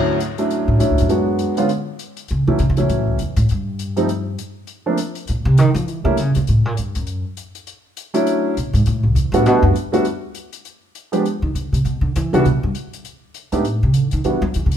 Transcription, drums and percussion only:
0.20 closed hi-hat soft
0.38 closed hi-hat soft
0.50 closed hi-hat soft
0.80 closed hi-hat soft
0.98 closed hi-hat soft
1.09 closed hi-hat soft
1.39 closed hi-hat soft
1.57 closed hi-hat soft
1.69 closed hi-hat soft
1.99 closed hi-hat soft
2.17 closed hi-hat soft
2.28 closed hi-hat soft
2.59 closed hi-hat soft
2.77 closed hi-hat soft
2.89 closed hi-hat soft
3.19 closed hi-hat soft
3.36 closed hi-hat soft
3.49 closed hi-hat soft
3.79 closed hi-hat soft
3.97 closed hi-hat soft
4.09 closed hi-hat soft
4.38 closed hi-hat soft
4.67 closed hi-hat soft
4.97 closed hi-hat soft
5.15 closed hi-hat soft
5.27 closed hi-hat soft
5.58 closed hi-hat soft
5.76 closed hi-hat soft
5.88 closed hi-hat soft
6.17 closed hi-hat soft
6.35 closed hi-hat soft
6.47 closed hi-hat soft
6.77 closed hi-hat soft
6.95 closed hi-hat soft
7.07 closed hi-hat soft
7.37 closed hi-hat soft
7.55 closed hi-hat soft
7.67 closed hi-hat soft
7.97 closed hi-hat soft
8.14 closed hi-hat soft
8.27 closed hi-hat soft
8.57 closed hi-hat soft
8.75 closed hi-hat soft
8.86 closed hi-hat soft
9.16 closed hi-hat soft
9.33 closed hi-hat soft
9.46 closed hi-hat soft
9.75 closed hi-hat soft
9.93 closed hi-hat soft
10.05 closed hi-hat soft
10.35 closed hi-hat soft
10.53 closed hi-hat soft
10.65 closed hi-hat soft
10.95 closed hi-hat soft
11.13 closed hi-hat soft
11.25 closed hi-hat soft
11.55 closed hi-hat soft
11.74 closed hi-hat soft
11.85 closed hi-hat soft
12.16 closed hi-hat soft
12.34 closed hi-hat soft
12.45 closed hi-hat soft
12.75 closed hi-hat soft
12.93 closed hi-hat soft
13.05 closed hi-hat soft
13.34 closed hi-hat soft
13.52 closed hi-hat soft
13.65 closed hi-hat soft
13.94 closed hi-hat soft
14.11 closed hi-hat soft
14.24 closed hi-hat soft
14.54 closed hi-hat soft
14.71 closed hi-hat soft

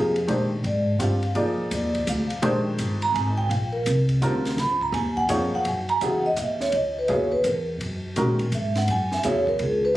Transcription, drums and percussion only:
0.16 ride soft
0.28 ride medium
0.64 ride soft
1.00 hi-hat pedal soft
1.00 ride medium
1.23 ride soft
1.35 ride medium
1.71 hi-hat pedal medium
1.71 ride medium
1.95 kick soft
1.95 ride soft
2.07 hi-hat pedal medium
2.07 ride medium
2.30 ride soft
2.42 ride medium
2.78 hi-hat pedal medium
2.78 ride medium
3.02 ride soft
3.15 ride medium
3.39 kick medium
3.51 ride medium
3.86 hi-hat pedal medium
3.86 ride medium
4.09 ride soft
4.22 hi-hat pedal medium
4.22 ride medium
4.45 snare soft
4.45 ride soft
4.58 snare soft
4.58 ride medium
4.81 kick medium
4.94 ride medium
5.17 kick medium
5.29 hi-hat pedal soft
5.29 ride medium
5.65 ride medium
5.89 ride soft
6.01 hi-hat pedal medium
6.01 ride medium
6.36 hi-hat pedal medium
6.36 ride medium
6.60 snare soft
6.72 ride medium
7.08 ride medium
7.32 kick soft
7.44 hi-hat pedal medium
7.44 ride medium
7.81 ride medium
8.16 hi-hat pedal soft
8.16 ride medium
8.39 ride soft
8.52 hi-hat pedal medium
8.52 ride medium
8.75 snare soft
8.75 ride soft
8.88 ride medium
9.12 snare soft
9.23 hi-hat pedal medium
9.23 ride medium
9.47 kick medium
9.59 ride medium

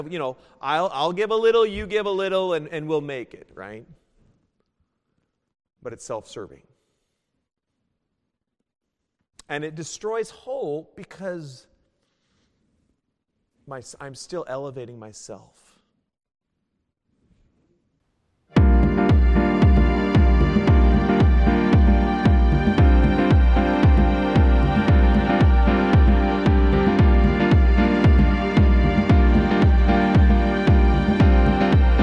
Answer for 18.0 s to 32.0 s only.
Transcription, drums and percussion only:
18.57 kick loud
18.83 high conga medium
18.83 low conga medium
19.09 kick medium
19.36 high conga medium
19.62 kick loud
19.76 high conga medium
19.76 low conga medium
20.15 kick medium
20.15 high conga medium
20.41 low conga medium
20.56 high conga medium
20.67 kick loud
20.94 high conga medium
20.94 low conga medium
21.20 kick medium
21.47 high conga medium
21.73 kick loud
21.87 high conga medium
22.25 kick loud
22.25 high conga medium
22.52 low conga medium
22.67 high conga medium
22.78 kick loud
23.04 high conga medium
23.04 low conga medium
23.31 kick loud
23.57 high conga medium
23.83 kick loud
23.97 high conga loud
23.97 low conga medium
24.36 kick loud
24.36 high conga medium
24.63 low conga medium
24.76 high conga medium
24.88 kick loud
25.14 high conga medium
25.14 low conga medium
25.41 kick loud
25.67 high conga medium
25.93 kick loud
26.08 high conga medium
26.46 kick loud
26.46 high conga medium
26.72 low conga medium
26.87 high conga medium
26.99 kick loud
27.24 high conga medium
27.24 low conga medium
27.51 kick medium
27.78 high conga medium
28.04 kick loud
28.19 high conga medium
28.19 low conga medium
28.57 kick medium
28.57 high conga medium
28.84 low conga medium
28.98 high conga medium
29.10 kick loud
29.35 high conga medium
29.35 low conga medium
29.62 kick medium
29.89 high conga medium
30.15 kick loud
30.30 high conga medium
30.67 kick medium
30.67 high conga medium
30.94 low conga medium
31.08 high conga medium
31.20 kick loud
31.46 high conga medium
31.46 low conga medium
31.72 kick medium
31.99 high conga medium

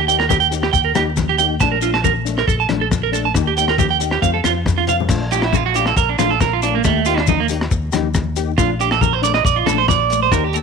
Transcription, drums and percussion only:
0.09 closed hi-hat soft
0.09 shekere medium
0.20 cross-stick medium
0.30 kick medium
0.30 high conga medium
0.30 shekere medium
0.52 closed hi-hat soft
0.52 muted conga soft
0.52 shekere medium
0.63 cross-stick medium
0.74 kick medium
0.74 muted conga soft
0.74 shekere medium
0.95 cross-stick medium
0.95 closed hi-hat soft
0.95 muted conga soft
0.95 high conga medium
0.95 shekere medium
1.17 kick medium
1.17 cross-stick medium
1.17 high conga medium
1.17 shekere medium
1.39 closed hi-hat soft
1.39 shekere medium
1.60 kick medium
1.60 cross-stick medium
1.60 muted conga soft
1.60 shekere medium
1.82 closed hi-hat soft
1.82 shekere medium
1.94 cross-stick medium
2.04 kick medium
2.04 high conga medium
2.04 shekere loud
2.26 closed hi-hat soft
2.26 muted conga soft
2.26 shekere medium
2.38 cross-stick medium
2.48 kick medium
2.48 muted conga soft
2.48 shekere loud
2.69 cross-stick medium
2.69 closed hi-hat soft
2.69 muted conga soft
2.69 high conga medium
2.91 kick medium
2.91 cross-stick medium
2.91 high conga medium
2.91 shekere medium
3.13 closed hi-hat soft
3.13 shekere medium
3.34 kick medium
3.34 cross-stick medium
3.34 shekere medium
3.57 closed hi-hat medium
3.57 shekere medium
3.68 cross-stick medium
3.78 kick medium
3.78 high conga medium
3.78 low conga medium
3.78 shekere loud
4.00 closed hi-hat soft
4.00 muted conga soft
4.00 shekere medium
4.11 cross-stick medium
4.22 kick medium
4.22 shekere medium
4.44 cross-stick medium
4.44 closed hi-hat soft
4.44 muted conga soft
4.44 high conga medium
4.44 shekere medium
4.66 kick medium
4.66 cross-stick medium
4.66 high conga medium
4.66 shekere medium
4.79 high conga soft
4.87 closed hi-hat soft
4.87 low conga medium
4.87 shekere medium
5.00 low conga medium
5.09 kick medium
5.09 cross-stick medium
5.09 crash medium
5.09 shekere medium
5.31 closed hi-hat soft
5.31 shekere medium
5.42 cross-stick medium
5.53 kick medium
5.53 high conga medium
5.53 shekere medium
5.74 closed hi-hat soft
5.74 muted conga soft
5.74 shekere medium
5.86 cross-stick medium
5.97 kick medium
5.97 muted conga soft
5.97 shekere medium
6.19 cross-stick medium
6.19 closed hi-hat soft
6.19 muted conga soft
6.19 high conga medium
6.19 shekere medium
6.41 kick medium
6.41 cross-stick medium
6.41 high conga medium
6.41 shekere medium
6.62 closed hi-hat medium
6.62 shekere medium
6.84 kick medium
6.84 cross-stick medium
6.84 shekere medium
7.05 closed hi-hat soft
7.05 shekere medium
7.18 cross-stick medium
7.27 kick medium
7.27 high conga medium
7.27 shekere medium
7.49 closed hi-hat medium
7.49 muted conga soft
7.49 shekere medium
7.61 cross-stick medium
7.71 kick medium
7.71 muted conga soft
7.71 shekere medium
7.92 cross-stick medium
7.92 closed hi-hat medium
7.92 muted conga soft
7.92 high conga medium
7.92 shekere medium
8.14 kick medium
8.14 cross-stick medium
8.14 high conga medium
8.14 shekere medium
8.36 closed hi-hat soft
8.36 shekere medium
8.58 kick medium
8.58 cross-stick medium
8.58 shekere medium
8.80 closed hi-hat soft
8.80 shekere medium
8.91 cross-stick medium
9.01 kick medium
9.01 high conga medium
9.01 shekere loud
9.23 closed hi-hat soft
9.23 muted conga soft
9.23 shekere medium
9.34 cross-stick medium
9.45 kick medium
9.45 muted conga soft
9.45 shekere loud
9.66 cross-stick medium
9.66 closed hi-hat soft
9.66 muted conga soft
9.66 high conga medium
9.66 shekere medium
9.88 kick medium
9.88 cross-stick medium
9.88 high conga medium
9.88 shekere medium
10.10 closed hi-hat soft
10.10 shekere medium
10.32 kick medium
10.32 cross-stick medium
10.32 shekere medium
10.53 closed hi-hat soft
10.53 shekere medium

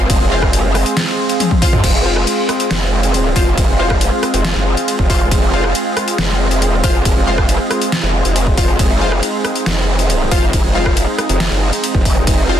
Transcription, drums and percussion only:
0.10 kick loud
0.10 closed hi-hat medium
0.10 ride medium
0.42 kick medium
0.42 cross-stick medium
0.53 closed hi-hat medium
0.53 ride soft
0.75 cross-stick medium
0.75 open hi-hat medium
0.86 closed hi-hat medium
0.97 snare loud
0.97 closed hi-hat medium
0.97 ride medium
1.29 closed hi-hat medium
1.40 closed hi-hat medium
1.40 high tom medium
1.40 ride soft
1.51 kick medium
1.51 high tom medium
1.62 kick loud
1.62 open hi-hat loud
1.73 mid tom medium
1.84 kick loud
1.84 closed hi-hat medium
1.84 crash medium
1.84 ride medium
2.16 cross-stick medium
2.27 closed hi-hat medium
2.27 ride soft
2.49 cross-stick medium
2.49 closed hi-hat medium
2.60 closed hi-hat medium
2.71 cross-stick medium
2.71 snare loud
2.71 closed hi-hat medium
2.71 ride medium
3.03 closed hi-hat medium
3.14 closed hi-hat medium
3.14 ride soft
3.36 kick loud
3.36 open hi-hat loud
3.58 kick loud
3.58 closed hi-hat medium
3.58 ride medium
3.90 kick medium
3.90 cross-stick medium
4.01 closed hi-hat medium
4.01 ride soft
4.23 cross-stick medium
4.23 closed hi-hat medium
4.34 closed hi-hat medium
4.45 snare loud
4.45 closed hi-hat medium
4.45 ride medium
4.77 closed hi-hat medium
4.88 closed hi-hat medium
4.88 ride soft
4.99 kick medium
5.10 kick loud
5.10 open hi-hat loud
5.31 kick loud
5.31 closed hi-hat medium
5.31 ride medium
5.64 cross-stick medium
5.75 closed hi-hat medium
5.75 ride soft
5.97 cross-stick medium
5.97 closed hi-hat medium
6.08 closed hi-hat medium
6.18 cross-stick medium
6.18 snare loud
6.18 closed hi-hat medium
6.18 ride medium
6.51 closed hi-hat medium
6.62 closed hi-hat medium
6.62 ride soft
6.84 kick loud
6.84 open hi-hat medium
7.05 kick loud
7.05 closed hi-hat medium
7.05 ride medium
7.38 kick medium
7.38 cross-stick medium
7.49 closed hi-hat medium
7.49 ride soft
7.71 cross-stick medium
7.71 closed hi-hat medium
7.82 closed hi-hat medium
7.92 snare loud
7.92 closed hi-hat medium
7.92 ride medium
8.25 closed hi-hat medium
8.36 closed hi-hat medium
8.36 ride soft
8.47 kick medium
8.57 kick loud
8.57 open hi-hat medium
8.79 kick loud
8.79 closed hi-hat medium
8.79 ride medium
9.12 cross-stick medium
9.23 closed hi-hat medium
9.23 ride soft
9.45 cross-stick medium
9.45 closed hi-hat medium
9.55 closed hi-hat medium
9.66 cross-stick medium
9.66 snare loud
9.66 closed hi-hat medium
9.66 ride medium
9.99 closed hi-hat medium
10.10 closed hi-hat medium
10.10 ride soft
10.31 kick loud
10.31 open hi-hat medium
10.53 kick loud
10.53 closed hi-hat medium
10.53 ride medium
10.86 kick medium
10.86 cross-stick medium
10.97 closed hi-hat medium
10.97 ride soft
11.18 cross-stick medium
11.18 closed hi-hat medium
11.29 closed hi-hat medium
11.40 snare loud
11.40 closed hi-hat medium
11.40 ride medium
11.73 closed hi-hat medium
11.84 closed hi-hat medium
11.84 ride soft
11.95 kick medium
12.05 kick loud
12.05 open hi-hat loud
12.27 kick loud
12.27 closed hi-hat medium
12.27 ride medium

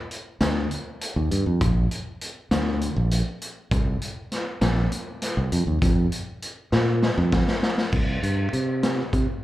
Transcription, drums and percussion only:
0.11 closed hi-hat soft
0.41 snare medium
0.41 closed hi-hat medium
0.71 closed hi-hat medium
1.01 closed hi-hat medium
1.31 closed hi-hat medium
1.61 kick loud
1.61 closed hi-hat medium
1.91 closed hi-hat medium
2.21 closed hi-hat medium
2.51 snare loud
2.51 closed hi-hat medium
2.81 closed hi-hat medium
3.11 closed hi-hat medium
3.42 closed hi-hat medium
3.71 kick loud
3.71 closed hi-hat medium
4.02 closed hi-hat medium
4.32 snare soft
4.32 closed hi-hat medium
4.61 snare loud
4.61 closed hi-hat medium
4.92 closed hi-hat medium
5.22 snare soft
5.22 closed hi-hat medium
5.52 closed hi-hat medium
5.82 kick loud
5.82 closed hi-hat medium
6.12 closed hi-hat medium
6.42 closed hi-hat medium
6.72 snare medium
7.02 snare medium
7.32 kick medium
7.32 snare medium
7.48 snare medium
7.63 snare medium
7.78 snare medium
7.93 kick loud
7.93 crash medium
8.23 closed hi-hat medium
8.53 closed hi-hat medium
8.83 snare medium
8.83 closed hi-hat medium
9.13 kick medium
9.13 closed hi-hat medium

